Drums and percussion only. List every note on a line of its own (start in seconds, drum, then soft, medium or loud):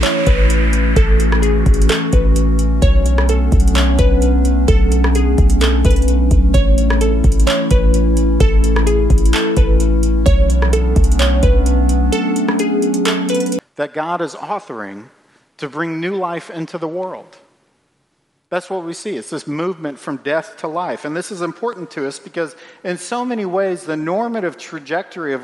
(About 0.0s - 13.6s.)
0.03 clap loud
0.03 closed hi-hat medium
0.27 kick medium
0.27 closed hi-hat medium
0.50 closed hi-hat medium
0.73 closed hi-hat medium
0.96 kick loud
0.96 closed hi-hat medium
1.20 closed hi-hat medium
1.32 cross-stick medium
1.43 closed hi-hat medium
1.66 kick loud
1.66 closed hi-hat soft
1.74 closed hi-hat medium
1.82 closed hi-hat medium
1.89 clap loud
1.89 closed hi-hat medium
2.13 kick medium
2.13 closed hi-hat medium
2.36 closed hi-hat medium
2.59 closed hi-hat medium
2.82 kick loud
2.82 closed hi-hat medium
3.06 closed hi-hat medium
3.18 cross-stick loud
3.29 closed hi-hat medium
3.52 kick loud
3.52 closed hi-hat soft
3.60 closed hi-hat medium
3.68 closed hi-hat medium
3.75 clap loud
3.75 closed hi-hat medium
3.99 kick loud
3.99 closed hi-hat medium
4.22 closed hi-hat medium
4.45 closed hi-hat medium
4.68 kick loud
4.68 closed hi-hat medium
4.92 closed hi-hat medium
5.04 cross-stick loud
5.15 closed hi-hat medium
5.38 kick loud
5.38 closed hi-hat medium
5.50 closed hi-hat medium
5.61 clap loud
5.61 closed hi-hat medium
5.85 kick medium
5.85 closed hi-hat medium
5.91 closed hi-hat medium
5.96 closed hi-hat medium
6.02 closed hi-hat soft
6.08 closed hi-hat medium
6.31 kick medium
6.31 closed hi-hat medium
6.54 kick loud
6.54 closed hi-hat medium
6.78 closed hi-hat medium
6.90 cross-stick loud
7.01 closed hi-hat medium
7.24 kick loud
7.24 closed hi-hat soft
7.32 closed hi-hat medium
7.40 closed hi-hat medium
7.47 clap loud
7.47 closed hi-hat medium
7.71 kick medium
7.71 closed hi-hat medium
7.94 closed hi-hat medium
8.17 closed hi-hat medium
8.40 kick loud
8.40 closed hi-hat medium
8.64 closed hi-hat medium
8.76 cross-stick loud
8.87 closed hi-hat medium
9.10 kick loud
9.10 closed hi-hat soft
9.18 closed hi-hat medium
9.26 closed hi-hat medium
9.33 clap loud
9.33 closed hi-hat medium
9.57 kick medium
9.57 closed hi-hat medium
9.80 closed hi-hat medium
10.03 closed hi-hat medium
10.26 kick loud
10.26 closed hi-hat medium
10.50 closed hi-hat medium
10.62 cross-stick medium
10.73 closed hi-hat medium
10.96 kick loud
10.96 closed hi-hat soft
11.04 closed hi-hat medium
11.12 closed hi-hat medium
11.19 clap loud
11.19 closed hi-hat medium
11.43 kick loud
11.43 closed hi-hat medium
11.66 closed hi-hat medium
11.89 closed hi-hat medium
12.13 closed hi-hat medium
12.36 closed hi-hat medium
12.48 cross-stick medium
12.59 closed hi-hat medium
12.82 closed hi-hat soft
12.94 closed hi-hat medium
13.05 clap loud
13.05 closed hi-hat medium
13.29 closed hi-hat medium
13.35 closed hi-hat medium
13.40 closed hi-hat medium
13.46 closed hi-hat soft
13.52 closed hi-hat medium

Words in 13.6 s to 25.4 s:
that God is authoring to bring new life into the world. That's what we see. It's this movement from death to life. And this is important to us because, in so many ways, the normative trajectory of